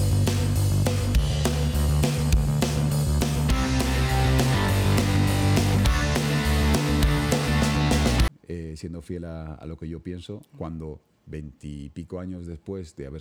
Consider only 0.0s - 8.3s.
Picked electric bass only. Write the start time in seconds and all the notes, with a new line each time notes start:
0.11 G1
0.26 G1
0.40 G1
0.56 G1
0.70 G1
0.85 G1
1.01 G1
1.16 D2
1.30 D2
1.45 D2
1.74 D2
1.88 D2
2.03 D2
2.18 D2
2.33 D2
2.47 D2
2.62 D2
2.76 D2
2.91 D2
3.07 D2
3.21 D2
3.36 D2
3.50 C2
3.66 C2
3.81 C2
4.10 C2
4.25 C2
4.40 C2
4.54 G1
4.69 G1
4.84 G1
4.98 G1
5.14 G1
5.28 G1
5.43 G1
5.59 G1
5.73 G1
5.86 D2
6.01 D2
6.15 D2
6.45 D2
6.61 D2
6.75 D2
6.89 D2
7.04 D2
7.18 D2
7.32 D2
7.48 D2
7.62 D2
7.76 D2
7.91 D2
8.05 B1
8.20 A1